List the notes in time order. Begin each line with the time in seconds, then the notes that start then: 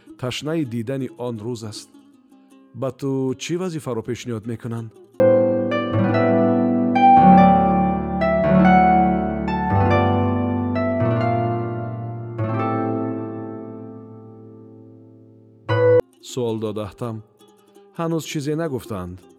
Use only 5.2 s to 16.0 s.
Already playing: A2 G3 A3 B3 C4 D4 C5 D5
5.71 D5
5.93 A2
5.98 G3
6.04 B3
6.09 D4
6.14 E5
6.95 G5
7.16 D2
7.22 F#3
7.27 A3
7.32 E4
7.37 D5
8.21 E5
8.43 D2
8.49 F#3
8.54 A3
8.59 E4
8.64 F#5
9.48 A5
9.70 G2
9.75 A3
9.80 B3
9.85 F4
9.90 D5
10.75 E5
11.00 A#2
11.05 A3
11.10 D4
11.16 F4
11.20 F5
12.38 A2
12.44 A3
12.49 C4
12.54 G4
12.59 A4
15.69 A2 B4 B5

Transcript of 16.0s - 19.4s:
Суол дод аҳтам. Ҳанӯз чизе нагуфтаанд.